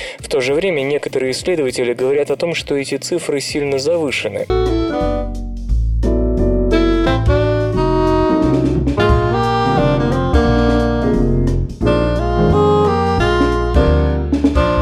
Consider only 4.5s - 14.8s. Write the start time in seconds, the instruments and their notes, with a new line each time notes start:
Already playing: upright bass A1, tenor saxophone F#4, alto saxophone A4
4.66 alto saxophone A4, cross-stick, closed hi-hat
4.70 tenor saxophone E4
4.88 alto saxophone D4, muted upright bass stroke, open hi-hat
4.93 tenor saxophone B3
5.00 upright bass F#1, open hi-hat
5.35 closed hi-hat
5.57 open hi-hat
5.69 upright bass A1, open hi-hat
6.03 upright piano F#3 B3 E4 A4 D5, cross-stick, closed hi-hat
6.37 upright bass F#1, upright piano F#3 B3 E4 A4 D5, open hi-hat
6.71 tenor saxophone E4, alto saxophone A4, closed hi-hat
6.93 open hi-hat
7.04 upright bass A1, tenor saxophone C4, alto saxophone E4, open hi-hat
7.26 tenor saxophone D4, alto saxophone F#4, kick, ride
7.60 open hi-hat
7.72 upright bass F1, alto saxophone F#4, open hi-hat
7.77 tenor saxophone D#4
8.07 closed hi-hat
8.28 upright piano F3 F#3 C4 D#4 A4, muted upright bass stroke, open hi-hat
8.41 upright bass C2, snare
8.53 snare
8.64 snare
8.75 mid tom
8.87 snare
8.97 alto saxophone G#3, tenor saxophone F4, muted upright bass stroke, floor tom
9.09 upright bass A#1, kick, crash
9.31 alto saxophone A#3, tenor saxophone G4
9.43 closed hi-hat
9.65 upright piano D3 G3 C4 F4 A#4, open hi-hat
9.75 upright bass F1, alto saxophone F3, tenor saxophone D4, open hi-hat
9.96 alto saxophone D3, tenor saxophone A#3
10.09 alto saxophone F3, tenor saxophone C4, cross-stick, closed hi-hat
10.33 alto saxophone D3, tenor saxophone A#3, muted upright bass stroke, kick, crash
10.45 upright bass A#1
10.57 snare
10.68 snare
10.79 closed hi-hat
11.02 upright piano C3 F3 A#3 G#4 D#5, open hi-hat
11.13 upright bass F1, open hi-hat
11.47 cross-stick, closed hi-hat
11.69 muted upright bass stroke, open hi-hat
11.81 upright bass A#1, upright piano C3 F3 A#3 D#4 G#4, open hi-hat
11.85 alto saxophone F3, tenor saxophone D4
12.16 alto saxophone G#3, closed hi-hat
12.20 tenor saxophone F4
12.37 upright piano D#3 G#3 D4 C5 G5
12.49 upright bass F2, alto saxophone C4, tenor saxophone G#4, open hi-hat
12.85 alto saxophone A#3, tenor saxophone G4, cross-stick, closed hi-hat
13.07 open hi-hat
13.18 upright bass A#1, alto saxophone G#3, tenor saxophone F4, open hi-hat
13.40 snare
13.52 closed hi-hat
13.74 upright piano D3 G3 C4 F4 A#4, alto saxophone F3, tenor saxophone D4, kick, crash
13.86 upright bass D2
14.32 snare
14.44 snare
14.55 upright bass A#1, alto saxophone F3, tenor saxophone D4, kick, crash
14.77 kick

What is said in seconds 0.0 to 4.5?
В то же время некоторые исследователи говорят о том, что эти цифры сильно завышены.